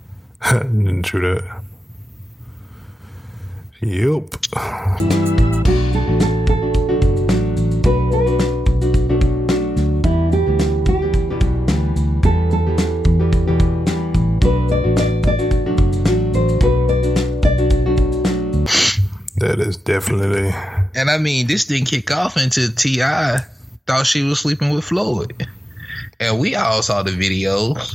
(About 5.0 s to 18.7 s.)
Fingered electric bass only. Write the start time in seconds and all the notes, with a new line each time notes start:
Already playing: G2
5.38 A1
5.65 B1
6.08 A1
7.02 F#1
7.30 A1
7.57 A1
7.84 B1
8.67 B1
9.76 D2
10.04 E2
10.47 D2
11.41 B1
11.69 D2
11.96 D2
12.23 E2
13.05 E2
14.15 A1
14.42 B1
14.85 A1
15.78 F#1
16.07 A1
16.33 A1
16.61 B1
17.43 B1
18.54 D2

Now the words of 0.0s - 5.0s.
True that. Yep.